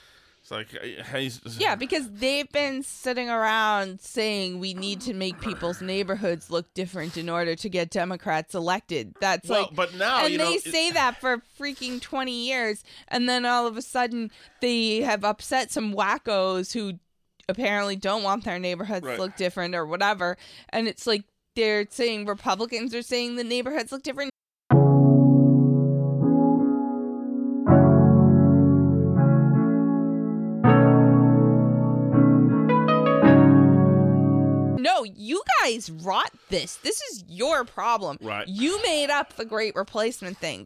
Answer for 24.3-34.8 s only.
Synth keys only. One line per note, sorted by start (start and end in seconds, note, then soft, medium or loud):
24.70 27.64 B3 medium
24.70 27.65 E4 soft
24.70 27.66 G#4 soft
24.75 27.66 C#5 medium
27.66 27.74 G#3 soft
27.66 30.61 E4 medium
27.66 30.62 F#4 soft
27.72 30.63 A3 medium
27.72 30.63 C#5 medium
30.64 33.19 B3 medium
30.64 33.20 D#4 medium
30.64 33.21 A4 medium
30.69 32.48 C#5 medium
32.69 32.86 B4 medium
32.88 33.05 D#5 medium
33.06 33.26 C#5 medium
33.22 34.77 G#3 medium
33.22 34.77 D#4 medium
33.22 34.77 F#4 medium
33.27 34.77 C#5 medium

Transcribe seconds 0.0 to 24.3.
it's like, uh, hey, Yeah, because they've been sitting around saying we need to make people's neighborhoods look different in order to get Democrats elected. That's Well, like, but now, and they know, it- say that for freaking twenty years, and then all of a sudden they have upset some wackos who apparently don't want their neighborhoods Right. to look different or whatever, and it's like. They're saying Republicans are saying the neighborhoods look different.